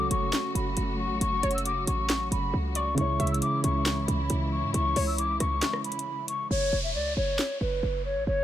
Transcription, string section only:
0, 0, Header, 1, 2, 480
1, 0, Start_track
1, 0, Key_signature, 3, "minor"
1, 0, Tempo, 441176
1, 1319, Time_signature, 4, 2, 24, 8
1, 9179, End_track
2, 0, Start_track
2, 0, Title_t, "String section"
2, 0, Program_c, 0, 48
2, 0, Note_on_c, 0, 49, 73
2, 0, Note_on_c, 0, 54, 70
2, 0, Note_on_c, 0, 57, 69
2, 0, Note_on_c, 0, 66, 86
2, 3195, Note_off_c, 0, 54, 0
2, 3196, Note_off_c, 0, 49, 0
2, 3200, Note_off_c, 0, 57, 0
2, 3200, Note_off_c, 0, 66, 0
2, 3239, Note_on_c, 0, 64, 88
2, 3240, Note_on_c, 0, 49, 76
2, 3240, Note_on_c, 0, 52, 72
2, 3240, Note_on_c, 0, 56, 69
2, 7041, Note_off_c, 0, 49, 0
2, 7041, Note_off_c, 0, 52, 0
2, 7041, Note_off_c, 0, 56, 0
2, 7041, Note_off_c, 0, 64, 0
2, 9179, End_track
0, 0, End_of_file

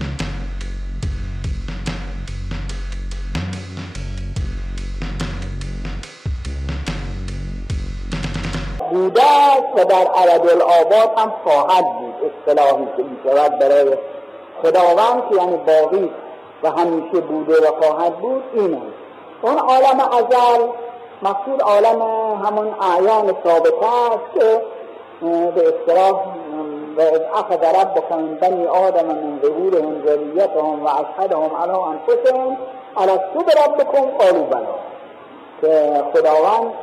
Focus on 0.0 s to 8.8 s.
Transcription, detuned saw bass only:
0, 0, Header, 1, 2, 480
1, 0, Start_track
1, 0, Tempo, 833333
1, 595, Time_signature, 4, 2, 24, 8
1, 5065, End_track
2, 0, Start_track
2, 0, Title_t, "Detuned saw bass"
2, 0, Program_c, 0, 39
2, 0, Note_on_c, 0, 37, 79
2, 89, Note_off_c, 0, 37, 0
2, 114, Note_on_c, 0, 30, 85
2, 573, Note_off_c, 0, 30, 0
2, 593, Note_on_c, 0, 30, 94
2, 1293, Note_off_c, 0, 30, 0
2, 1313, Note_on_c, 0, 30, 85
2, 1927, Note_on_c, 0, 42, 96
2, 1936, Note_off_c, 0, 30, 0
2, 2255, Note_off_c, 0, 42, 0
2, 2276, Note_on_c, 0, 30, 94
2, 2489, Note_off_c, 0, 30, 0
2, 2513, Note_on_c, 0, 30, 87
2, 3453, Note_off_c, 0, 30, 0
2, 3718, Note_on_c, 0, 37, 80
2, 3930, Note_off_c, 0, 37, 0
2, 3957, Note_on_c, 0, 30, 91
2, 4415, Note_off_c, 0, 30, 0
2, 4433, Note_on_c, 0, 30, 90
2, 5065, Note_off_c, 0, 30, 0
2, 5065, End_track
0, 0, End_of_file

